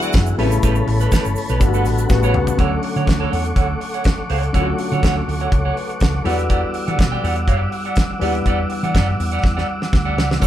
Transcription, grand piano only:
Already playing: D3 F#3 G#3 B3 E4
0.37 C3 G3 A3 B3 E4
0.43 C#3
1.60 D3 G3 A3 B3 F4
1.67 F#4
2.08 C#3 G3 A3 B3 F#4
2.57 D3 F#3 A3 C#4 F#4
4.53 D3 F#3 A3 C#4 F4
4.62 F#4
5.52 C#5
5.76 B4
6.01 A4
6.24 E3 F#3 B3 D4 F#4
6.31 G3
8.19 E3 G3 B3 D4 G4
10.40 D3 F#3 A3 C#4 F#4

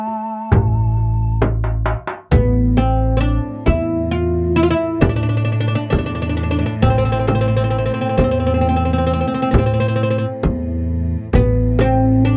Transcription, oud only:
Already playing: A4
2.31 B3
2.77 C4
3.17 C4 D4
3.66 E4
4.11 F4
4.56 E4
4.63 F4
4.71 E4
5.01 D4
5.09 D4
5.16 D4
5.23 D4
5.29 D4
5.37 D4
5.45 D4
5.52 D4
5.60 D4
5.68 D4
5.75 D4
5.90 D4
5.98 D4
6.06 D4
6.15 D4
6.22 D4
6.29 D4
6.37 D4
6.43 D4
6.51 D4
6.59 D4
6.66 D4
6.82 C4
6.90 C4
6.98 C4
7.05 C4
7.12 C4
7.19 C4
7.27 C4
7.35 C4
7.41 C4
7.48 C4
7.57 C4
7.64 C4
7.70 C4
7.78 C4
7.86 C4
7.94 C4
8.01 C4
8.09 C4
8.17 C4
8.24 C4
8.31 C4
8.40 C4
8.47 C4
8.54 C4
8.61 C4
8.69 C4
8.76 C4
8.85 C4
8.93 C4
8.98 C4
9.07 C4
9.13 C4
9.21 C4
9.27 C4
9.34 C4
9.42 C4
9.51 C4
9.58 C4
9.66 C4
9.74 C4
9.80 C4
9.88 C4
9.96 C4
10.03 C4
10.10 C4
10.18 C4
11.35 B3
11.81 C4
12.25 D4

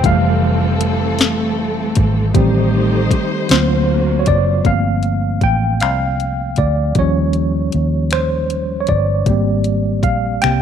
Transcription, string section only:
Already playing: E3 C4
0.03 A3 A4
2.34 A3 D#4 G4 C5
3.49 D3 A#3 F4 F#4

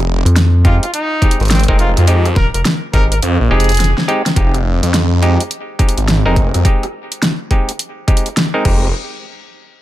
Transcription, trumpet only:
0.65 F4
0.82 F4
0.94 D#4
1.51 C4
1.69 C4
1.79 F4
1.98 F4
2.36 A#4
2.54 A#4
2.94 A#4
3.12 A#4
3.51 G#4

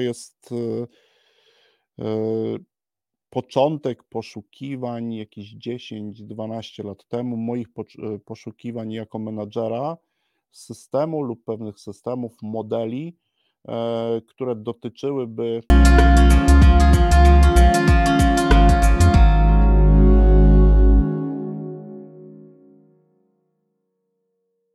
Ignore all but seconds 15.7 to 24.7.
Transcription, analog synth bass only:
Already playing: B1
16.48 C#2
17.11 C#2
17.55 B1
18.50 G#1
18.82 G#1
19.00 F2
19.14 G#1

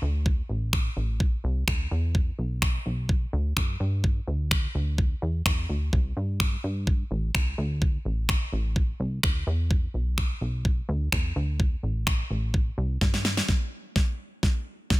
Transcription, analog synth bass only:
0.02 D2
0.49 A1
0.97 A1
1.44 C2
1.68 D2
1.91 E2
2.39 B1
2.86 B1
3.33 D2
3.57 F#2
3.80 G2
4.27 D2
4.75 D2
5.22 E2
5.46 E2
5.69 D2
5.93 C2
6.17 G2
6.64 G2
7.11 A1
7.35 C2
7.58 D2
8.05 A1
8.53 A1
9.00 C2
9.23 D2
9.47 E2
9.94 B1
10.41 B1
10.89 D2
11.12 E2
11.36 D2
11.83 A1
12.30 A1
12.78 C2
13.01 G2

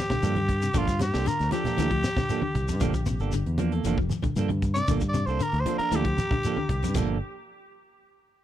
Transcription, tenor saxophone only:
0.00 G4
0.78 F4
1.02 G4
1.28 A#4
1.52 G4
4.74 D5
5.09 D5
5.26 C5
5.43 A#4
5.60 C5
5.78 A#4
5.96 G4

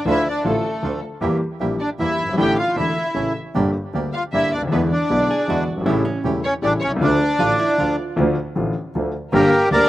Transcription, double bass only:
0.06 D2
0.45 A1
0.83 D2
1.22 E2
1.60 A#1
1.99 E2
2.19 G1
2.38 A1
2.77 E1
3.16 A1
3.56 G1
3.94 D2
4.33 G1
4.53 D2
4.72 E2
5.10 B1
5.49 E2
5.67 G1
5.87 A1
6.25 E1
6.63 A1
6.83 C2
7.01 D2
7.41 A1
7.80 D2
8.18 D2
8.57 A1
8.95 D2
9.33 G1
9.70 D2

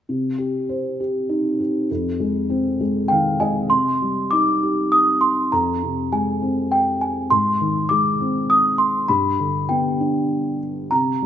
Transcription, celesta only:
3.08 G5
3.40 G#5
3.70 C6
4.31 D6
4.92 D#6
5.21 C6
5.52 A#5
6.12 G#5
6.72 G5
7.01 G#5
7.30 C6
7.89 D6
8.50 D#6
8.78 C6
9.08 B5
9.69 G5
10.91 A#5

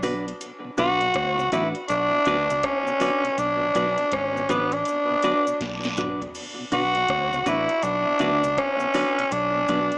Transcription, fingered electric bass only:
Already playing: B1
0.78 B1
1.15 D2
1.39 C#2
1.52 A1
1.90 B1
2.27 D2
2.50 C#2
3.38 B1
3.75 B1
4.13 G#1
4.49 A1
5.61 B1
6.72 B1
7.09 D2
7.32 C#2
7.46 A1
7.83 B1
8.21 D2
8.44 C#2
9.32 B1
9.69 B1

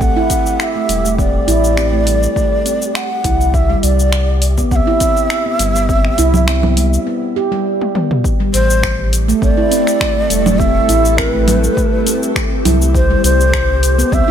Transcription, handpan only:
0.01 C4
0.17 E4
0.30 C4
0.75 A3
0.89 G3
1.05 A3
1.18 C4
1.48 E4
1.77 C4
1.93 A3
2.06 G3
2.36 A3
2.66 C4
3.24 E4
3.70 G3
4.58 B3
4.72 C4
4.87 E4
5.01 C4
5.46 B3
5.60 G3
5.75 B3
5.89 C4
6.18 E4
6.48 C4
6.64 B3
6.77 G3
7.07 B3
7.36 G4
7.52 G3
7.95 B3
8.40 G3
9.28 A3
9.42 C4
9.57 E4
9.71 C4
10.17 A3
10.30 G3
10.46 A3
10.60 C4
10.89 E4
11.18 C4
11.34 A3
11.47 G3
11.77 A3
12.06 C4
12.65 E4
13.10 G3
13.98 B3
14.12 C4

